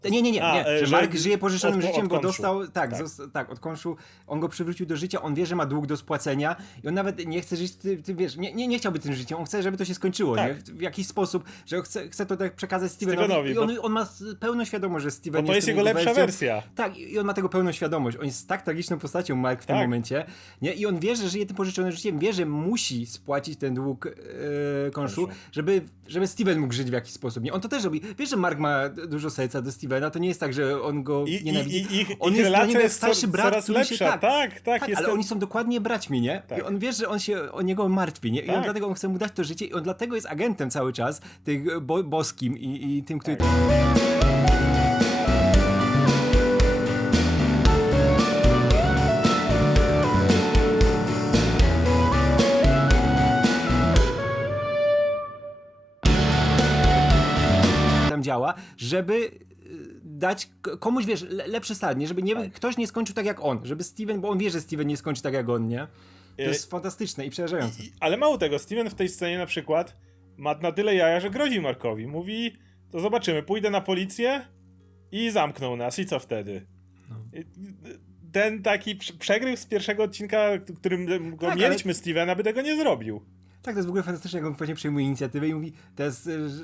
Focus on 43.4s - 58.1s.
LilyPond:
<<
  \new Staff \with { instrumentName = "Analog synth lead" } { \time 4/4 \key d \major \tempo 4 = 114 b'8 d''8 cis''8 e''8 fis''4. e''8 | d''8 d''8 b'2 r4 | a'8 cis''8 d''8 d''8 fis''8. e''8. d''8 | d''8 b'8 a'2 r4 |
b'8 d''8 cis''8 e''8 fis''4. e''8 | b'8 cis''8 d''2 r4 | r4 fis''4 e''4 d''4 | }
  \new Staff \with { instrumentName = "Clean electric guitar" } { \time 4/4 \key d \major <e b cis' gis'>8 <e b cis' gis'>8 <e b cis' gis'>8 <e b cis' gis'>8 <e b cis' gis'>8 <e b cis' gis'>8 <e b cis' gis'>8 <e b cis' gis'>8 | <g b d' g'>8 <g b d' g'>8 <g b d' g'>8 <g b d' g'>8 <g b d' g'>8 <g b d' g'>8 <g b d' g'>8 <g b d' g'>8 | <d fis a d' fis'>8 <d fis a d' fis'>8 <d fis a d' fis'>8 <d fis a d' fis'>8 <d fis a d' fis'>8 <d fis a d' fis'>8 <d fis a d' fis'>8 <d fis a d' fis'>8 | <d fis a d' fis'>8 <d fis a d' fis'>8 <d fis a d' fis'>8 <d fis a d' fis'>8 <d fis a d' fis'>8 <d fis a d' fis'>8 <d fis a d' fis'>8 <e b cis' gis'>8 |
<e b cis' gis'>8 <e b cis' gis'>8 <e b cis' gis'>8 <e b cis' gis'>8 <e b cis' gis'>8 <e b cis' gis'>8 <e b cis' gis'>8 <e b cis' gis'>8 | r1 | <d fis a d' fis'>8 <d fis a d' fis'>8 <d fis a d' fis'>8 <d fis a d' fis'>8 <d fis a d' fis'>8 <d fis a d' fis'>8 <d fis a d' fis'>8 <d fis a d' fis'>8 | }
  \new Staff \with { instrumentName = "Overdriven electric guitar" } { \time 4/4 \key d \major r1 | r1 | r1 | r1 |
r1 | r1 | <d fis a d' fis'>8 <d fis a d' fis'>8 <d fis a d' fis'>8 <d fis a d' fis'>8 <d fis a d' fis'>8 <d fis a d' fis'>8 <d fis a d' fis'>8 <d fis a d' fis'>8 | }
  \new Staff \with { instrumentName = "Fingered electric bass" } { \clef bass \time 4/4 \key d \major e,8 cis,8 r8 cis8 r16 cis,8 r8. b,,16 fis,16 | g,16 g,16 r16 cis8 r4. r16 e,8 d,8 | d,16 r16 cis,8 r8 b,8 r16 cis,8 r8. a,,16 d16 | r16 d,16 r16 fis,8 r4. r16 a,,8 e,8~ |
e,8 cis,8 r8 cis8 r16 cis,8 r8. b,,16 e,16 | r1 | d,16 d,2 r16 d,16 fis,8 d,8. | }
  \new DrumStaff \with { instrumentName = "Drums" } \drummode { \time 4/4 hho8 hho8 <hho sn>8 <hho bd>8 <hho bd>8 hho8 <hho sn>8 hho8 | <hho bd>8 hho8 <hho sn>8 <hho bd>8 <hho bd>8 hho8 <hho sn>8 hho8 | <hho bd>8 hho8 <hho sn>8 <hho bd>8 <hho bd>8 hho8 <hho sn>8 hho8 | <hho bd>8 hho8 <hho sn>8 <hho bd>8 <hho bd>8 hho8 <hho sn>8 <hho bd>8 |
hho8 hho8 <hho sn>8 <hho bd>8 <hho bd>8 hho8 <hho sn>8 hho8 | <cymc bd>4 r4 r4 r4 | <cymc bd>8 hho8 <hho sn>8 <hho bd>8 <hho bd>8 hho8 <hho sn>8 hho8 | }
>>